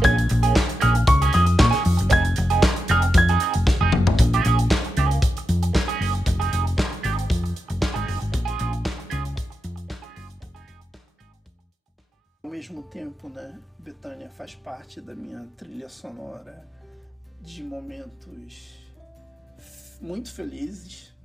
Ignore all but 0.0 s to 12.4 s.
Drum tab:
HH |xxxx-xxxxxxx-xox|xxxx-xxxxxxx----|xxxx-xxxxxxx-xox|xxxx-xxxxxxx-xox|
CP |----x-------x---|----x-----------|----x-------x---|----x-------x---|
SD |----o-------oo--|----o-------o---|----o-------o---|----o-------o---|
T2 |----------------|--------------o-|----------------|----------------|
FT |----------------|---------------o|----------------|----------------|
BD |o---o---o---o---|o---o---o---o---|o---o---o---o---|o---o---o---o---|

HH |xxxx-xxxxxxx-xox|xxxx-xxxxxxx-xox|
CP |----x-------x---|----x-------x---|
SD |----o-------o---|----o-------oo--|
T2 |----------------|----------------|
FT |----------------|----------------|
BD |o---o---o---o---|o---o---o---o---|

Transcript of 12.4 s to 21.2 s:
mesmo tempo, né, Betânia faz parte da minha trilha sonora de momentos muito felizes,